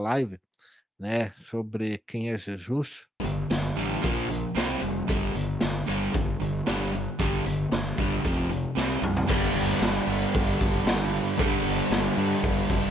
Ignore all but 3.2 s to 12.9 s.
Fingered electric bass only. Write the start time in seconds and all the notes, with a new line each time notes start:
3.24 G1
3.51 G1
3.77 A1
4.04 A#1
4.55 C2
4.82 F1
5.09 G1
5.35 G1
5.63 G1
5.88 G1
6.14 G1
6.41 G1
6.68 G1
7.19 G1
7.46 G1
7.72 G1
7.98 G1
8.25 F1
8.77 C2
9.02 C2
9.29 G1
9.55 G1
9.82 G1
10.07 G1
10.35 G1
10.62 G1
10.85 G1
11.40 G2
11.63 G1
11.90 G1
12.17 G2
12.43 G1
12.70 G1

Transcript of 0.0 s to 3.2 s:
live, né, sobre quem é Jesus,